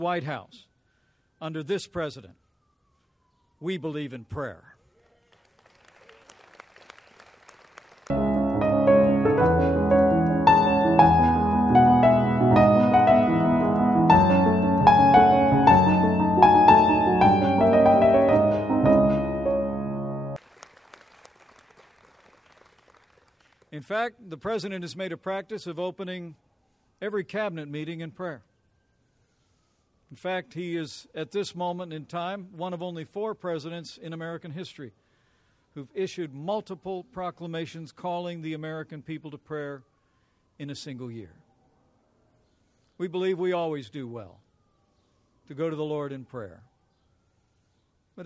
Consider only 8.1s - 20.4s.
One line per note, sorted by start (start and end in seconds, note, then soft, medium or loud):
8.10 9.36 C#2 soft
8.10 8.28 C#4 soft
8.10 8.61 E5 medium
8.17 8.46 G#3 soft
8.36 8.64 C#4 soft
8.54 8.82 G#2 soft
8.61 8.88 D#5 medium
8.72 9.00 C#4 soft
8.87 9.17 G#3 soft
8.87 9.27 C#5 medium
9.08 9.34 C#4 soft
9.24 9.41 G#2 soft
9.24 9.39 A4 medium
9.38 10.97 E2 soft
9.38 9.92 B4 medium
9.58 9.87 C#4 soft
9.76 10.05 G#3 soft
9.91 10.22 C#4 soft
9.91 10.46 C#5 medium
10.11 10.40 E3 soft
10.30 10.59 C#4 soft
10.47 10.77 G#3 soft
10.47 11.01 A5 medium
10.66 10.95 C#4 soft
10.85 11.02 E3 soft
10.99 12.54 E2 medium
10.99 11.79 G#5 medium
11.18 11.46 B3 soft
11.36 11.64 G#3 soft
11.53 11.81 B3 soft
11.70 11.98 B2 soft
11.75 12.03 F#5 medium
11.86 12.15 B3 soft
12.03 12.33 G#3 soft
12.03 12.56 E5 medium
12.23 12.51 B3 soft
12.41 12.58 B2 soft
12.51 14.04 G#2 medium
12.56 12.96 D#5 medium
12.76 13.03 B3 soft
12.91 13.19 G#3 soft
12.91 13.08 F#5 medium
13.07 13.37 B3 soft
13.07 13.59 E5 medium
13.27 13.54 E3 soft
13.44 13.71 B3 soft
13.61 13.88 G#3 medium
13.78 14.05 B3 soft
13.95 14.12 E3 soft
14.10 15.65 F#2 medium
14.10 14.89 A5 medium
14.30 14.57 C#4 soft
14.46 14.74 A3 soft
14.63 14.91 C#4 soft
14.81 15.09 C#3 soft
14.87 15.14 G#5 medium
14.98 15.26 C#4 soft
15.14 15.44 A3 soft
15.14 15.68 F#5 medium
15.32 15.61 C#4 soft
15.52 15.69 C#3 soft
15.67 17.20 F#2 medium
15.67 16.45 A5 medium
15.86 16.14 D#4 soft
16.03 16.31 A3 soft
16.20 16.47 D#4 soft
16.37 16.64 F#3 soft
16.42 16.70 G#5 medium
16.54 16.82 D#4 soft
16.68 16.99 A3 soft
16.68 17.22 A5 medium
16.89 17.16 D#4 soft
17.07 17.24 F#3 soft
17.21 18.27 G2 soft
17.21 17.61 G5 medium
17.41 17.69 C#4 soft
17.58 17.86 A#3 soft
17.58 17.75 E5 medium
17.73 18.04 C#4 soft
17.73 17.88 D#5 medium
17.86 18.01 G5 medium
17.94 18.23 G3 soft
18.02 18.16 E5 medium
18.13 18.31 C#4 soft
18.13 18.29 C#5 medium
18.29 18.86 G#2 soft
18.29 18.84 D#5 medium
18.50 18.80 G#3 soft
18.69 18.86 C4 soft
18.69 18.86 D#4 soft
18.83 20.36 C#2 soft
18.83 20.36 G#3 soft
18.83 20.36 C#4 soft
18.83 20.36 E4 soft
18.83 19.47 D#5 medium
19.46 20.33 C#5 soft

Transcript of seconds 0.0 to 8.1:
White House, under this president, we believe in prayer.